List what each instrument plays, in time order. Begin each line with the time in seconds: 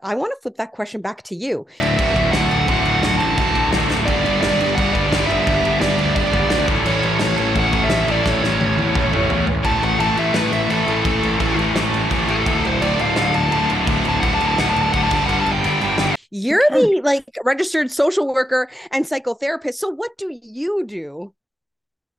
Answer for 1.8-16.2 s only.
Already playing: distorted electric guitar D2 A2 D3 A3 F#4
1.80 picked electric bass D1, lead electric guitar E5, crash
1.98 picked electric bass D1, distorted electric guitar D2 A2 D3 A3, kick, crash
2.02 distorted electric guitar F#4
2.14 picked electric bass D1, overdriven electric guitar D2 A2 D3, kick, crash
2.31 picked electric bass D1, overdriven electric guitar D2 A2 D3, lead electric guitar F#5, snare, crash
2.51 picked electric bass D1, crash
2.68 picked electric bass D1, distorted electric guitar D2 A2 D3 A3 F#4, lead electric guitar F#5, kick, crash
2.85 picked electric bass D1, crash
3.03 picked electric bass D1, snare, crash
3.18 picked electric bass A1, lead electric guitar A5, crash
3.38 picked electric bass D1, distorted electric guitar D2 A2 D3 A3, kick, crash
3.42 distorted electric guitar F#4
3.53 picked electric bass D1, overdriven electric guitar D2 A2 D3, kick, crash
3.70 picked electric bass A1, overdriven electric guitar D2 A2 D3, snare, crash
3.89 picked electric bass D1, snare
4.06 picked electric bass G1, distorted electric guitar G2 D3 G3 B3, lead electric guitar D5, kick, crash
4.11 distorted electric guitar D4 G4
4.24 picked electric bass G1, crash
4.41 picked electric bass G1, lead electric guitar D5, snare, crash
4.58 picked electric bass G1, crash
4.75 picked electric bass G1, distorted electric guitar G2 D3 G3 B3, lead electric guitar F#5, kick, crash
4.80 distorted electric guitar D4 G4
4.93 picked electric bass G1, overdriven electric guitar G2 D3 G3, lead electric guitar D5, kick, crash
5.11 picked electric bass G1, overdriven electric guitar G2 D3 G3, snare, crash
5.27 picked electric bass G1, lead electric guitar E5, crash
5.47 picked electric bass G1, distorted electric guitar G2 D3 G3 B3 D4 G4, kick, crash
5.63 picked electric bass G1, crash
5.80 picked electric bass G1, lead electric guitar D5, snare, crash
5.98 picked electric bass D2, crash
6.15 picked electric bass G1, distorted electric guitar G2 D3 G3 B3, lead electric guitar D5, kick, crash
6.20 distorted electric guitar D4 G4
6.32 picked electric bass G1, overdriven electric guitar G2 D3 G3, kick, crash
6.50 picked electric bass D2, overdriven electric guitar G2 D3 G3, snare, crash
6.68 picked electric bass A1, distorted electric guitar A2 E3 A3 C#4 E4, kick, crash
6.72 distorted electric guitar A4
6.85 picked electric bass A1, lead electric guitar C#5, crash
7.03 picked electric bass A1, crash
7.19 picked electric bass A1, lead electric guitar C#5, snare, crash
7.37 picked electric bass A1, distorted electric guitar A2 E3 A3 C#4 E4 A4, crash
7.54 picked electric bass A1, overdriven electric guitar A2 E3 A3, kick, crash
7.59 lead electric guitar F#5
7.72 picked electric bass A1, overdriven electric guitar A2 E3 A3, kick, crash
7.84 lead electric guitar E5
7.90 picked electric bass A1, snare, crash
8.07 picked electric bass A1, distorted electric guitar A2 E3 A3 C#4 E4 A4, lead electric guitar D5, crash
8.25 picked electric bass A1, lead electric guitar C#5, kick, snare
8.43 picked electric bass A1, snare
8.61 picked electric bass A1, high tom
8.76 picked electric bass E2, distorted electric guitar A2 E3 A3 C#4 E4 A4, high tom
8.94 picked electric bass A1, overdriven electric guitar A2 E3 A3, kick, mid tom
9.11 picked electric bass A1, overdriven electric guitar A2 E3 A3, mid tom
9.30 picked electric bass E2, floor tom
9.47 picked electric bass A1, floor tom
9.63 picked electric bass A1, distorted electric guitar A2 E3 A3, lead electric guitar A5, kick, crash
9.83 picked electric bass A1, lead electric guitar F#5, crash
9.98 picked electric bass A1, distorted electric guitar A2 E3 A3, lead electric guitar A5, crash
10.16 picked electric bass A1, distorted electric guitar A2 E3 A3, lead electric guitar E5, crash
10.34 picked electric bass A1, distorted electric guitar A2 E3 A3, lead electric guitar B4, snare, crash
10.52 picked electric bass A1, lead electric guitar E5, crash
10.69 picked electric bass A1, distorted electric guitar A2 E3 A3, lead electric guitar A4, crash
10.86 picked electric bass A1, distorted electric guitar A2 E3, overdriven electric guitar A3, lead electric guitar A4, crash
10.91 distorted electric guitar A3
11.05 picked electric bass A1, distorted electric guitar A2 E3 A3, kick, crash
11.23 picked electric bass A1, crash
11.40 picked electric bass A1, distorted electric guitar A2 E3 A3, kick, crash
11.57 picked electric bass A1, distorted electric guitar A2 E3 A3, crash
11.75 picked electric bass A1, distorted electric guitar A2 E3 A3, snare, crash
11.93 picked electric bass A1, crash
12.11 picked electric bass A1, distorted electric guitar A2 E3 A3, kick, crash
12.28 picked electric bass A1, distorted electric guitar A2 E3 A3, lead electric guitar A4, crash
12.45 picked electric bass D1, distorted electric guitar D2 A2 D3, kick, crash
12.65 picked electric bass D1, lead electric guitar C5, crash
12.81 picked electric bass D1, distorted electric guitar D2 A2 D3, lead electric guitar D5, crash
12.98 picked electric bass D1, distorted electric guitar D2 A2 D3, lead electric guitar F5, crash
13.16 picked electric bass D1, distorted electric guitar D2 A2 D3, snare, crash
13.34 picked electric bass D1, lead electric guitar A5, crash
13.52 picked electric bass D1, distorted electric guitar D2 A2 D3, lead electric guitar A5, crash
13.70 picked electric bass D1, distorted electric guitar D2 A2 D3, crash
13.87 picked electric bass D1, distorted electric guitar D2 A2 D3, kick, crash
14.05 picked electric bass D1, lead electric guitar A5, crash
14.20 picked electric bass D1, distorted electric guitar D2 A2 D3, lead electric guitar F#5, kick, crash
14.34 lead electric guitar A5
14.40 picked electric bass D1, distorted electric guitar D2 A2 D3, crash
14.48 lead electric guitar A5
14.57 picked electric bass D1, distorted electric guitar D2 A2 D3, lead electric guitar F#5, snare, crash
14.70 lead electric guitar A5
14.76 picked electric bass D1, crash
14.82 lead electric guitar A5
14.92 picked electric bass D1, distorted electric guitar D2 A2 D3, lead electric guitar F#5, kick, crash
15.03 lead electric guitar A5
15.11 picked electric bass G1, distorted electric guitar G2 D3 G3, kick, crash
15.16 lead electric guitar A5
15.26 picked electric bass G1, distorted electric guitar G2, lead electric guitar F#5, crash
15.30 distorted electric guitar D3 G3
15.41 lead electric guitar A5
15.46 picked electric bass G1, crash
15.52 lead electric guitar G5
15.64 picked electric bass G1, distorted electric guitar G2 D3 G3, crash
15.81 picked electric bass G1, distorted electric guitar G2 D3 G3, crash
15.98 picked electric bass G1, distorted electric guitar G2 D3 G3, snare, crash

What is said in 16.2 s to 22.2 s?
you're Okay. the like registered social worker and psychotherapist so what do you do